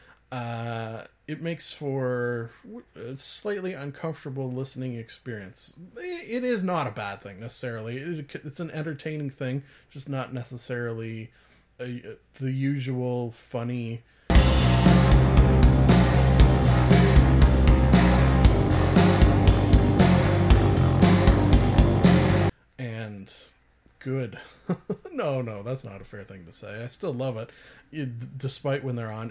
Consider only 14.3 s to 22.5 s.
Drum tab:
CC |x-------|--------|--------|--------|
HH |-ooooooo|oooooooo|oooooooo|oooooooo|
SD |-oo---o-|-oo---o-|-oo---o-|--o---oo|
BD |o--ooo--|o--ooo--|o--ooo--|o--ooo--|